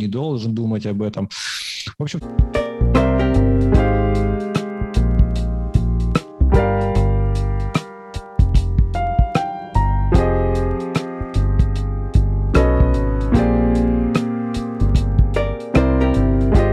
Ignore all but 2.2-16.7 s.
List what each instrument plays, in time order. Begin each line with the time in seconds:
Already playing: grand piano A#2 A#3 C4 G4 G#4 D5
2.39 kick
2.54 hollow-body jazz guitar A#4 D5, muted fingered electric bass stroke, closed hi-hat
2.81 fingered electric bass A#1
2.94 fingered electric bass C2, grand piano C3 C4 A#4 D5 E5, hollow-body jazz guitar C5, cross-stick, closed hi-hat
3.19 hollow-body jazz guitar G4 A#4
3.34 fingered electric bass G1, closed hi-hat
3.61 closed hi-hat
3.72 fingered electric bass G#1, grand piano G#3 D#4 G4, kick, closed hi-hat
3.77 grand piano C5 F5
4.15 closed hi-hat
4.40 closed hi-hat
4.55 cross-stick, closed hi-hat
4.81 muted fingered electric bass stroke
4.94 fingered electric bass A#1, closed hi-hat
5.19 kick
5.36 closed hi-hat
5.74 fingered electric bass A#1, kick, closed hi-hat
6.00 closed hi-hat
6.15 cross-stick, closed hi-hat
6.40 fingered electric bass C2
6.52 fingered electric bass G1, grand piano G3 G4 A#4, kick, closed hi-hat
6.57 grand piano D5 F5
6.81 closed hi-hat
6.95 fingered electric bass G1, closed hi-hat
7.35 closed hi-hat
7.60 closed hi-hat
7.74 cross-stick, closed hi-hat
8.14 muted fingered electric bass stroke, closed hi-hat
8.39 fingered electric bass F1, kick, closed hi-hat
8.54 kick, closed hi-hat
8.79 kick
8.94 grand piano F5, closed hi-hat
9.19 kick
9.35 grand piano G5, cross-stick, closed hi-hat
9.74 fingered electric bass G1, grand piano A#5, closed hi-hat
10.12 fingered electric bass F1, grand piano F3 C4 G4, kick, closed hi-hat
10.17 grand piano G#4 D#5
10.55 closed hi-hat
10.80 closed hi-hat
10.95 cross-stick, closed hi-hat
11.20 muted fingered electric bass stroke
11.34 fingered electric bass G1, closed hi-hat
11.59 kick, closed hi-hat
11.76 closed hi-hat
12.14 fingered electric bass G1, kick, closed hi-hat
12.54 fingered electric bass B1, grand piano B2 B3 C#4 A4 D#5, cross-stick, closed hi-hat
12.80 fingered electric bass B1, kick
12.94 fingered electric bass G#1, closed hi-hat
13.21 closed hi-hat
13.32 fingered electric bass A#1, grand piano A#2 A#3 C4, kick, closed hi-hat
13.36 grand piano G4 G#4 D5
13.75 closed hi-hat
14.15 cross-stick, closed hi-hat
14.54 muted fingered electric bass stroke, closed hi-hat
14.80 fingered electric bass G1, closed hi-hat
14.95 kick, closed hi-hat
15.19 kick
15.34 hollow-body jazz guitar A#4 D5, closed hi-hat
15.60 closed hi-hat
15.74 fingered electric bass C2, grand piano C3 C4 E4 A#4 D5, hollow-body jazz guitar C5, cross-stick, closed hi-hat
16.01 hollow-body jazz guitar G4 A#4
16.14 fingered electric bass G1, closed hi-hat
16.41 closed hi-hat
16.52 fingered electric bass G#1, grand piano G#3 F4 G4, kick, closed hi-hat
16.57 grand piano C5 D#5